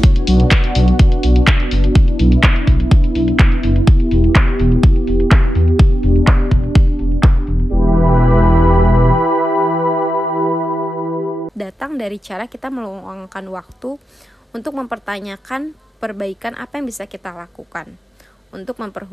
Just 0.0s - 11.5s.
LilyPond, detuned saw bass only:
\new Staff \with { instrumentName = "Detuned saw bass" } { \clef bass \time 4/4 \key e \minor \tempo 4 = 125 r8 b,,8 r8 b,,8 r8 b,,8 r8 fis,,8 | r8 b,,8 r8 b,,8 r8 b,,8 r8 fis,,8 | r8 e,,8 r8 e,,8 r8 e,,8 r8 e,8 | r8 e,,8 r8 e,,8 r8 e,,8 r8 e,,8 |
e,,2. r4 | r1 | }